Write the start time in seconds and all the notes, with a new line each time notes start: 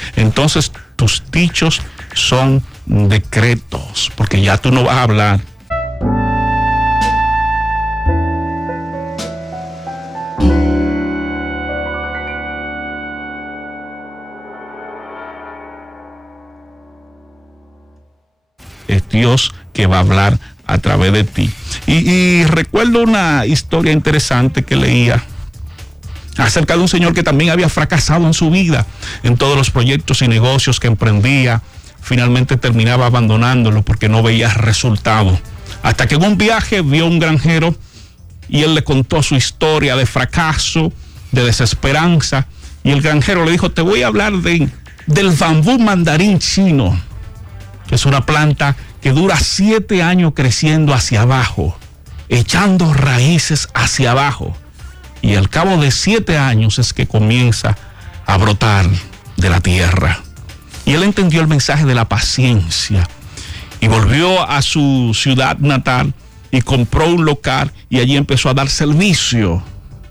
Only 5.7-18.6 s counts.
Already playing: G3 D4 F#4 A4 E5
5.70 B1
6.00 A1 G3 B3, brush sweep
6.04 C#4 A4 A5
7.01 snare, hi-hat pedal
8.06 E2 C#4 E4 B4, brush sweep
8.69 B4
8.93 C#5
9.18 E5, snare, hi-hat pedal
9.52 F#5
9.87 G5
10.15 A5
10.38 D2 D3, kick, ride
10.43 F#3 E4 F#5
10.50 B4
11.28 cymbal swell
11.69 D5
11.77 F#5
11.86 B5
11.94 D6
12.04 F#6
12.15 B6
12.27 D7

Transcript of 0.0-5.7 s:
entonces tus dichos son decretos, porque ya tú no vas a hablar,